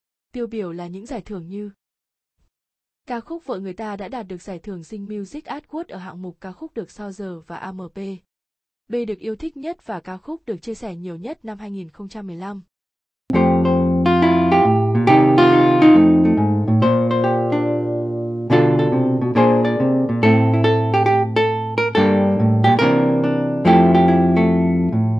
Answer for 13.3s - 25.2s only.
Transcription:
hollow-body jazz guitar
13.33 F2 A3 G4 C5
13.65 C5
14.06 F4
14.22 E4
14.52 G4
14.65 A2
14.95 A#2
15.07 C3 D#3 D#4 G4
15.38 F4
15.53 D#4
15.82 D#4
15.95 F2 A3
16.25 A3
16.37 G#2
16.68 A2
16.82 A#2 C5
17.11 C5
17.24 G4
17.52 D4
18.50 B2 D3 D4 F4 A4
18.79 A4
18.92 C3
19.21 B2
19.35 A#2 A#3 D4 G#4 C5
19.65 D5
19.80 C3
20.09 A#2
20.23 A2 A3 C4 E4 A4
20.54 E4
20.64 A4
20.94 G4
21.06 G4
21.36 A4
21.78 A#4
21.95 G2 G3 A#3 D4 A4
22.40 A2
22.64 A#2 G4
22.79 C3 E3 A#3 A#4
22.83 D4
23.24 D4
23.65 F2 F3 A3 E4 G4
23.95 G4
24.08 E4
24.37 A3
24.92 A2

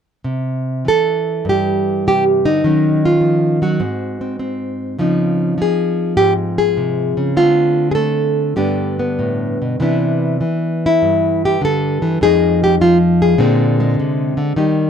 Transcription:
nylon-string guitar
0.24 C3
0.85 E3 A4
1.45 G2
1.49 G4
2.07 C3 G4
2.45 D3 D#4
2.64 D#3 F#3 C#4
3.05 F4
3.21 F3
3.62 F#3 F#4
3.80 G#2 C4
4.21 C4
4.39 C4
4.99 C#3 F3 C4 D#4
5.58 F3 G#4
6.17 G#2 G4
6.58 G#4
6.77 C3
7.17 C#3
7.37 D3 A3 C4 F4
7.91 G#4 A4
7.96 A3
8.56 G2 D3 B3 D4 G4
8.99 B3
9.19 A2
9.62 B2
9.80 C3 E3 B3 D4 E4
10.41 E3
10.86 E4
11.02 G2
11.45 G4
11.61 D3 A4
12.02 E3
12.21 F2 F3 G#3 D#4 G#4
12.64 G4
12.81 F3 F4
13.22 G#4
13.38 A#2 D3 G#3 C4
13.80 G#3
14.00 C3
14.37 D3
14.56 D#3 G3 D#4 G4

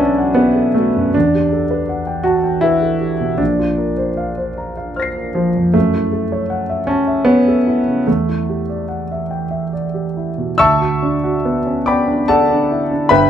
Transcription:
grand piano
Already playing: B1 D4 E4 F#4 A4 B4 F#5
0.00 C#4 A5
0.18 F#5
0.35 B3 B4
0.55 A4
0.74 A3 F#4
0.96 F#2
1.14 E2 D4
1.35 G4
1.52 A4
1.71 B4
1.89 F#5
2.07 G5
2.23 F#4 A5
2.44 G5
2.61 E4 B4
2.82 A4
3.01 G4
3.20 B2
3.38 A#1 D4
3.59 F4
3.78 A#4
3.97 C5
4.17 F5
4.38 C5
4.58 A#5
4.77 F5
4.96 C5 F6 A#6
5.02 C7
5.16 A#4
5.35 F3 F4
5.57 F2
5.74 F#2 A3
5.95 E4
6.12 A4
6.32 C#5
6.50 F#5
6.69 E5
6.87 C#4 A5
7.07 E5
7.25 B3 C#5
7.48 A4
7.67 E4
7.87 C#3
8.07 E2 A3
8.29 E4
8.49 G4
8.69 D5
8.88 F#5
9.12 E5
9.31 G5
9.51 E5
9.73 D5
9.94 G4
10.17 E4
10.38 B2
10.58 D2 E5 A5 C#6 E6
10.81 F#4
11.03 D4
11.24 F#4
11.45 B3
11.66 C#4
11.86 B3 D5 G5 B5 D6
12.08 D4
12.28 A4 D5 F#5 A5
12.51 D4
12.71 E4
12.91 D4
13.09 G1 G2 B4 E5 G5 B5

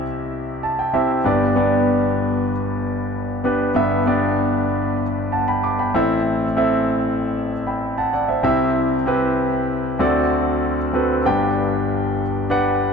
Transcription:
grand piano
Already playing: C2 C3 C4 E4 G4 D#5 E5
0.63 A5
0.79 G5
0.94 C4 E4 G4 E5
1.24 G1 G2 B3 D4 G4 D5
1.56 B3 D4 G4 D5
3.44 B3 D4 G4 B4
3.75 G1 G2 B3 D4 G4 E5
4.06 B3 D4 G4 D5
5.32 F#5 A5
5.48 G5 B5
5.63 B5 D6
5.79 G5 B5
5.95 A1 A2 C4 E4 A4 E5
6.57 C4 E4 A4 E5
7.67 G5 B5
7.98 F#5 A5
8.13 D5 F#5
8.28 C5 E5
8.43 C2 C3 C4 E4 G4 E5
9.06 C4 E4 G4 B4
9.99 D2 D3 C4 F#4 A4 D5
10.93 C4 F#4 A4 B4
11.25 G1 G2 D4 G4 B4 G5
12.50 D4 G4 B4 F#5

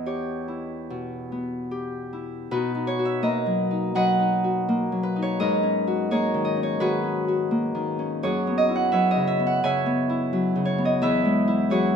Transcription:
harp
Already playing: E2 B3 B4 D#5 B5
0.06 G4 C#5
0.48 E4
0.90 B2
1.32 B3
1.71 G4
2.13 E4
2.51 B2 D#4 F#4 B4
2.75 D#4
2.87 C#5
2.99 F#4
3.05 E5
3.22 A#3 A#4 B4 D#5
3.46 F#3
3.71 D#4
3.95 F#3 B4 D#5 F#5
4.20 D#4
4.44 F#4
4.69 A#3
4.92 F#3
5.03 B4
5.16 D#4
5.22 C#5
5.40 G#2 A#4 B4 D#5
5.63 C#4
5.87 F#4
6.11 A#3 G#4 A#4 C#5
6.34 D#3
6.45 D#5
6.57 C#4
6.63 C#5
6.80 D#3 F#4 G#4 B4
7.04 C#4
7.28 F#4
7.51 A#3
7.75 D#3
7.99 C#4
8.23 F#2 F#4 G#4 C#5
8.47 B3
8.58 D#5
8.69 E4
8.76 F#5
8.92 F#3 B4 C#5 E5
9.11 D#5
9.16 C#3
9.27 E5
9.39 B3
9.47 F#5
9.63 C#3 C#5 E5 G#5
9.86 B3
10.09 E4
10.33 F#3
10.56 C#3
10.65 C#5
10.78 B3
10.85 D#5
11.02 E2 G#4 B4 E5
11.25 G#3
11.48 E4
11.70 F#3 F#4 G#4 C#5

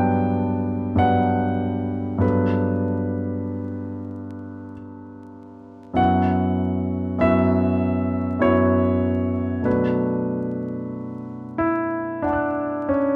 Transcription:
grand piano
Already playing: G2 F#3 B3 D4 B4 G5 A5
0.96 G2 F#3 B3 D4 B4 F#5
2.18 G2 F#3 B3 D4 A4 B4
5.93 F#2 F#3 B3 E4 F#4 F#5
7.18 F#2 F#3 B3 E4 F#4 E5
8.39 F#2 F#3 B3 E4 F#4 C#5
9.62 B2 F#3 A3 D4 F#4 B4
11.58 E4
12.22 D4 F#5
12.26 A5 D6
12.33 F#6
12.89 C#4

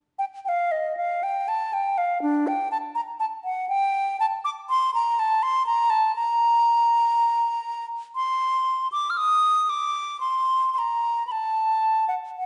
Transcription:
flute
0.19 G5
0.45 F5 G5
0.72 D#5
0.97 F5
1.23 G5
1.48 A5
1.73 G5
1.98 F5
2.22 D4
2.47 G5
2.71 A5
2.95 A#5
3.20 A5
3.45 F#5
3.69 G5
4.20 A5
4.45 D6
4.69 C6
4.94 A#5
5.19 A5
5.43 C6
5.66 A#5
5.90 A5
6.15 A#5
8.15 C6
8.92 D6
9.10 F6
9.17 D#6
9.70 D6
10.20 C6
10.74 C6
10.79 A#5
11.27 B5
11.32 A5
12.08 F#5
12.37 F#5

